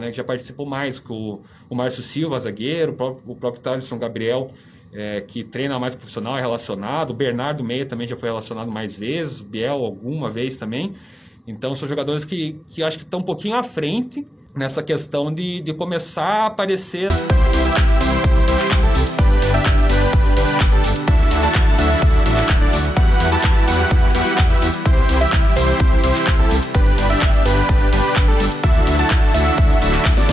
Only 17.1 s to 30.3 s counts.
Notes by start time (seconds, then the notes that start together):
Already playing: E3 G3 B3 F#5
17.18 closed hi-hat
17.29 C2 C3 E4 G4 C5, kick, closed hi-hat, ride
17.42 closed hi-hat
17.53 C2, open hi-hat, ride
17.65 E4 G4 E5, closed hi-hat
17.77 C2, kick, clap, closed hi-hat, ride
17.89 closed hi-hat
18.00 C2 E4 G4 C5, open hi-hat, ride
18.12 closed hi-hat
18.24 C2, kick, closed hi-hat, ride
18.36 closed hi-hat
18.48 C2 E4 G4 C5, open hi-hat, ride
18.59 clap, closed hi-hat
18.71 C2, kick, clap, closed hi-hat, ride
18.83 E4 G4 A4, closed hi-hat
18.95 C2, open hi-hat, ride
19.07 closed hi-hat
19.18 G1 B2 D3 D4 G4 B4, kick, closed hi-hat, ride
19.30 closed hi-hat
19.42 G1, open hi-hat, ride
19.54 D4 G4 E5, closed hi-hat
19.66 G1, kick, clap, closed hi-hat, ride
19.78 closed hi-hat
19.89 G1 D4 G4 B4, open hi-hat, ride
20.01 closed hi-hat
20.13 G1, kick, closed hi-hat, ride
20.25 closed hi-hat
20.37 G1 D4 G4 B4, open hi-hat, ride
20.49 closed hi-hat
20.60 G1, kick, clap, closed hi-hat, ride
20.72 D4 G4 A4, closed hi-hat
20.84 G1, open hi-hat, ride
20.96 closed hi-hat
21.08 D2 F#3 A3 D4 E4 F#4 A4 E5 F#5, kick, closed hi-hat, ride
21.19 closed hi-hat
21.31 D2, open hi-hat, ride
21.43 D4 E4 F#4 A4 A5, closed hi-hat
21.55 D2, kick, clap, closed hi-hat, ride
21.67 closed hi-hat
21.78 D2 D4 E4 F#4 A4 E5, open hi-hat, ride
21.90 closed hi-hat
22.02 D2, kick, closed hi-hat, ride
22.14 closed hi-hat
22.26 A1 D4 E4 F#4 A4 E5, open hi-hat, ride
22.37 clap, closed hi-hat
22.49 D1, kick, clap, closed hi-hat, ride
22.61 D4 E4 F#4 A4 D5, closed hi-hat
22.73 D2, open hi-hat, ride
22.85 closed hi-hat
22.96 E2 E3 G3 B3 E4 F#4 G4 B4 F#5, kick, closed hi-hat, ride
23.08 closed hi-hat
23.20 E2, open hi-hat, ride
23.32 E4 F#4 G4 B4 A5, closed hi-hat
23.44 E2, kick, clap, closed hi-hat, ride
23.56 closed hi-hat
23.67 E2 E4 F#4 G4 B4 F#5, open hi-hat, ride
23.79 closed hi-hat
23.91 E2, kick, closed hi-hat, ride
24.03 closed hi-hat
24.15 E2 E4 F#4 G4 B4 F#5, open hi-hat, ride
24.26 closed hi-hat
24.38 E2, kick, clap, closed hi-hat, ride
24.50 E4 F#4 G4 B4 E5, closed hi-hat
24.62 E2, open hi-hat, ride
24.74 closed hi-hat
24.85 C2 C3 E4 G4 C5, kick, closed hi-hat, ride
24.97 closed hi-hat
25.09 C2, open hi-hat, ride
25.21 E4 G4 E5, closed hi-hat
25.33 C2, kick, clap, closed hi-hat, ride
25.45 closed hi-hat
25.56 C2 E4 G4 C5, open hi-hat, ride
25.68 closed hi-hat
25.80 C2, kick, closed hi-hat, ride
25.92 closed hi-hat
26.03 C2 E4 G4 C5, open hi-hat, ride
26.15 clap, closed hi-hat
26.27 C2, kick, clap, closed hi-hat, ride
26.39 E4 G4 A4, closed hi-hat
26.51 C2, open hi-hat, ride
26.63 closed hi-hat
26.74 G1 B2 D3 D4 G4 B4, kick, closed hi-hat, ride
26.86 closed hi-hat
26.98 G1, open hi-hat, ride
27.10 D4 G4 E5, closed hi-hat
27.22 G1, kick, clap, closed hi-hat, ride
27.34 closed hi-hat
27.45 G1 D4 G4 B4, open hi-hat, ride
27.57 closed hi-hat
27.69 G1, kick, closed hi-hat, ride
27.81 closed hi-hat
27.93 G1 D4 G4 B4, open hi-hat, ride
28.04 closed hi-hat
28.16 G1, kick, clap, closed hi-hat, ride
28.28 D4 G4 A4, closed hi-hat
28.40 G1, open hi-hat, ride
28.52 closed hi-hat
28.63 D2 F#3 A3 D4 E4 F#4 A4 E5, kick, closed hi-hat, ride
28.75 closed hi-hat
28.87 D2, open hi-hat, ride
28.99 D4 E4 F#4 A4 A5, closed hi-hat
29.10 D2, kick, clap, closed hi-hat, ride
29.22 closed hi-hat
29.34 D2 D4 E4 F#4 A4 E5, open hi-hat, ride
29.46 closed hi-hat
29.58 D2, kick, closed hi-hat, ride
29.70 open hi-hat
29.81 D1 D4 E4 F#4 A4 E5, open hi-hat, ride
29.93 clap, closed hi-hat
30.05 D2, kick, clap, closed hi-hat, ride
30.17 D4 E4 F#4 A4 D5, snare, closed hi-hat
30.29 D2, snare, open hi-hat, ride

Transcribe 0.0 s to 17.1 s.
né, que já participou mais, que o, o Márcio Silva, zagueiro, o próprio, o próprio Thaleson Gabriel, é, que treina mais profissional, é relacionado, o Bernardo Meia também já foi relacionado mais vezes, o Biel alguma vez também. Então são jogadores que, que acho que estão um pouquinho à frente nessa questão de, de começar a aparecer